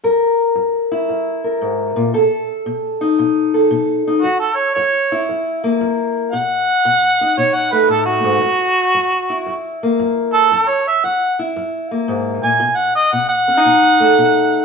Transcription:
0.04 steel-string acoustic guitar F#2 A#4
0.55 steel-string acoustic guitar F#2
0.92 steel-string acoustic guitar E4
1.09 steel-string acoustic guitar F#2
1.44 steel-string acoustic guitar A#4
1.61 steel-string acoustic guitar G#2
1.96 steel-string acoustic guitar A#2
2.14 steel-string acoustic guitar B2 A4
2.66 steel-string acoustic guitar B2
3.01 steel-string acoustic guitar D#4
3.19 steel-string acoustic guitar B2
3.54 steel-string acoustic guitar A4
3.71 steel-string acoustic guitar B2
4.07 steel-string acoustic guitar D#4
4.22 steel-string acoustic guitar F#2, harmonica F#4
4.39 harmonica A4
4.57 harmonica C#5
4.74 steel-string acoustic guitar F#2, harmonica C#5
5.12 steel-string acoustic guitar E4
5.29 steel-string acoustic guitar F#2
5.64 steel-string acoustic guitar A#3
5.81 steel-string acoustic guitar F#2
6.32 steel-string acoustic guitar B2, harmonica F#5
6.85 steel-string acoustic guitar B2
7.21 steel-string acoustic guitar D#4
7.37 steel-string acoustic guitar B2, harmonica C#5
7.54 harmonica F#5
7.72 steel-string acoustic guitar A3, harmonica B4
7.88 steel-string acoustic guitar A2, harmonica A4
8.06 harmonica F#4
8.24 steel-string acoustic guitar G#2
8.42 steel-string acoustic guitar F#2
8.94 steel-string acoustic guitar F#2
9.30 steel-string acoustic guitar E4
9.46 steel-string acoustic guitar F#2
9.83 steel-string acoustic guitar A#3
9.99 steel-string acoustic guitar F#2
10.34 harmonica A4
10.52 steel-string acoustic guitar F#2
10.69 harmonica C#5
10.87 harmonica E5
11.04 steel-string acoustic guitar F#2, harmonica F#5
11.39 steel-string acoustic guitar E4
11.56 steel-string acoustic guitar F#2
11.91 steel-string acoustic guitar A#3
12.08 steel-string acoustic guitar G#2
12.43 steel-string acoustic guitar A#2, harmonica G#5
12.60 steel-string acoustic guitar B2
12.77 harmonica F#5
12.96 harmonica D#5
13.12 steel-string acoustic guitar B2, harmonica F#5
13.29 harmonica F#5
13.48 steel-string acoustic guitar C#4
13.57 steel-string acoustic guitar D#4
13.65 steel-string acoustic guitar B2
14.00 steel-string acoustic guitar A3
14.18 steel-string acoustic guitar B2

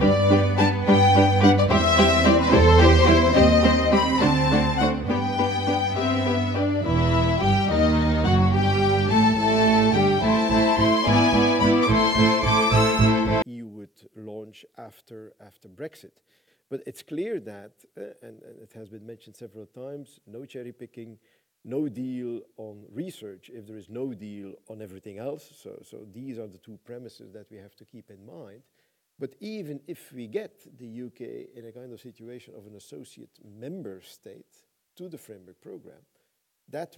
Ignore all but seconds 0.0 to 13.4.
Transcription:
0.00 double bass section G2, viola section G3 D4, cello section B3, violin section G4 B4 D5
0.29 viola section G3 D4, violin section G4 B4
0.58 viola section G3 D4, violin section G4 B4 A5
0.86 double bass section G2, viola section G3 D4, violin section G4 B4 G5
1.15 viola section G3 D4, violin section G4 B4
1.41 viola section G3 D4, violin section G4 B4 F#5
1.59 violin section D5
1.69 double bass section E2, viola section G3 E4, cello section C4, violin section G4 C5 E5
1.98 viola section G3 E4, violin section G4 C5
2.25 viola section G3 E4, violin section G4 C5 D5
2.41 violin section B4
2.51 double bass section E2, viola section G3 E4, violin section G4 C5, cello section A4
2.78 viola section G3 E4, violin section G4 C5, cello section G4
3.06 viola section G3 E4, cello section E4, violin section G4 C5
3.36 double bass section D#2, viola section G3 C4, cello section C4, violin section G4 C5 D#5
3.63 viola section G3 C4, violin section G4 C5
3.92 viola section G3 C4, violin section G4 C5 B5
4.20 double bass section D2, viola section A3 D4, violin section F#4 C5 A5
4.51 viola section A3 D4, violin section F#4 C5
4.78 viola section A3 D4, violin section F#4 C5 F#5
5.08 double bass section G2, viola section B3 D4, cello section B3, violin section G4 B4 G5
5.38 viola section B3 D4, violin section G4 B4
5.67 viola section B3 D4, violin section G4 B4
5.96 double bass section G2, viola section C4, violin section G4 B4 E5
6.26 viola section B3, violin section G4 B4
6.55 viola section D4, violin section G4 B4 D5
6.84 double bass section E1, cello section E2, viola section E3, violin section E4 E5
7.40 double bass section G1, cello section G2, viola section G3, violin section G4 G5
7.69 cello section D#2, double bass section D#2, viola section D#3, violin section D#4 D#5
8.24 double bass section F#1, cello section F#2, viola section F#3, violin section F#4 F#5
8.53 double bass section G1, cello section G2, viola section G3, violin section G4 G5
9.10 double bass section A1, cello section A2, viola section A3, violin section A4 A5
9.37 double bass section A1, cello section A2, viola section A3, violin section A4 A5
9.93 double bass section G1, cello section G2, viola section G3, violin section G4 G5
10.21 double bass section A1, cello section A2, viola section A3 E4, violin section E4 C5 A5
10.50 double bass section A1, cello section A2, viola section A3 E4, violin section E4 C5
10.78 double bass section A1, cello section A2, viola section A3 E4, violin section E4 C5 C6
11.05 double bass section G#1, cello section G#2, viola section B3 E4, violin section E4 D5 G#5
11.33 double bass section G#1, cello section G#2, viola section B3 E4, violin section E4 D5
11.60 double bass section G#1, cello section G#2, viola section B3 E4, violin section E4 D5 B5
11.82 violin section D6
11.88 double bass section A1, cello section A2, viola section A3 E4, violin section A4 C5 C6
12.16 double bass section A1, cello section A2, viola section A3 E4, violin section A4 C5
12.43 double bass section A1, cello section A2, viola section A3 E4, violin section A4 C5 D6
12.71 double bass section A1, cello section A2, viola section A3 E4, violin section A4 C5 E6
12.99 double bass section A1, cello section A2, viola section A3 E4, violin section A4 C5
13.26 double bass section A1, cello section A2, viola section A3 E4, violin section A4 C5

